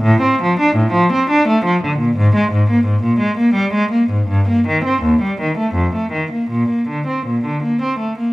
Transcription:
cello
0.02 A2
0.22 C4
0.43 F3
0.60 D4
0.76 A2
0.93 F3
1.13 C4
1.30 D4
1.48 A3
1.65 F3
1.83 D3
1.99 A#2
2.17 G#2
2.35 G#3
2.52 G#2
2.70 A#3
2.85 G#2
3.03 A#2
3.20 G#3
3.38 A#3
3.54 G3
3.74 G#3
3.91 A#3
4.10 G#2
4.28 G2
4.49 A#3
4.68 D#3
4.85 C4
5.03 D#2
5.22 G3
5.41 D#3
5.58 A3
5.75 F2
5.95 A3
6.13 D#3
6.32 A#3
6.50 A#2
6.70 A#3
6.89 D3
7.08 C4
7.27 A#2
7.45 D3
7.64 A#3
7.82 C4
8.00 A3
8.19 A#3

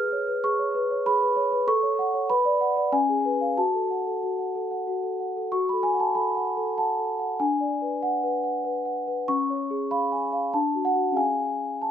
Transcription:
celesta
Already playing: G#4 B4 F6
0.12 C#5
0.28 B4
0.44 G#4 C#6
0.59 C#5
0.75 B4
0.91 C#5
1.06 G#4 B5
1.22 B4
1.37 C#5
1.52 B4
1.67 A4 C#6
1.83 C#5
1.99 F#5
2.14 C#5
2.30 B4 B5
2.45 D5
2.61 F#5
2.77 D5
2.92 C#4 G#5
3.09 G#4
3.25 B4
3.41 F5
3.57 F#4 A5
3.74 A4
3.91 F#5
4.07 A4
4.23 F#4
4.39 F#5
4.55 A4
4.71 F#5
4.87 F#4
5.03 A4
5.20 F#5
5.36 A4
5.52 F#4 C#6
5.69 A4 B5
5.83 G#5
5.94 F#5
6.00 A5
6.15 A4 B5
6.36 F#5
6.57 A4
6.78 F#5 A5
6.99 A4
7.19 F#5
7.40 D4 G#5
7.60 D5
7.82 B4
8.03 F#5
8.23 B4
8.44 F#5
8.64 B4
8.85 F#5
9.07 B4
9.28 C#4 C#6
9.50 C#5
9.71 G#4
9.91 F5 B5
10.12 G#5
10.33 F5
10.53 D4 A5
10.75 F#4
10.85 F#5
10.96 F#4 F#5
11.12 C#4 G#4 F5
11.17 G#5
11.82 A5

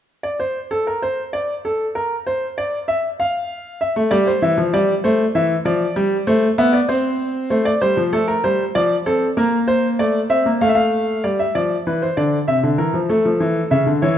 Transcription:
grand piano
0.23 D5
0.40 C5
0.71 A4
0.87 A#4
1.02 C5
1.33 D5
1.65 A4
1.95 A#4
2.27 C5
2.58 D5
2.88 E5
3.20 F5
3.81 E5
3.96 A3
4.11 G3 D5
4.27 C5
4.42 E3 E5
4.58 F3
4.74 G3 D5
5.04 A3 C5
5.35 E3 E5
5.65 F3 D5
5.96 G3
6.27 A3 C5
6.58 B3 E5
6.73 D5
6.89 C4 C5
7.50 A3 C5
7.65 D5
7.81 G3 C5
7.97 F3
8.13 A3 A4
8.28 A#4
8.44 G3 C5
8.75 F3 D5
9.06 C4 A4
9.37 A#3 A#4
9.68 C5
9.99 A3 D5
10.30 C4 E5
10.46 A#3
10.61 A3 F5
10.69 E5
10.75 F5
11.24 G3 D5
11.39 E5
11.55 F3 D5
11.87 E3 B4
12.02 C5
12.17 D3 D5
12.48 C3 E5
12.63 D3
12.78 E3 A#4
12.94 F3
13.09 A3 A4
13.25 F3
13.40 E3
13.71 C#3 E5
13.86 D3
14.02 E3 C#5

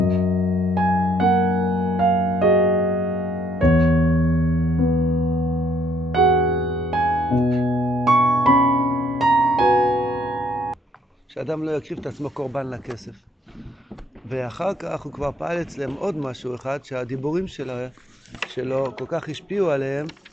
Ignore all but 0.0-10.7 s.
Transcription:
grand piano
Already playing: F#2 D#5
0.77 G#5
1.20 A#3 F#5
1.99 F5
2.42 F#4 G#4 D#5
3.61 E2 C#5
4.78 B3
6.14 F#4 G#4 F#5
6.93 G#5
7.31 B2
8.07 C#6
8.46 C#4 B5
9.21 A#5
9.59 F#4 B4 G#5

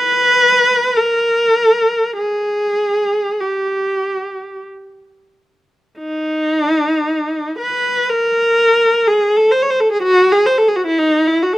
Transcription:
viola
Already playing: B4
0.96 A#4
2.16 G#4
3.41 G4
5.99 D#4
7.59 B4
8.09 A#4
9.07 G#4
9.36 A4
9.51 C5
9.62 C#5
9.70 C5
9.80 A4
9.92 G#4
10.03 F#4
10.32 G#4
10.46 C5
10.58 A4
10.68 G#4
10.76 F#4
10.86 E4
10.98 D#4
11.27 E4
11.42 F#4
11.53 A4

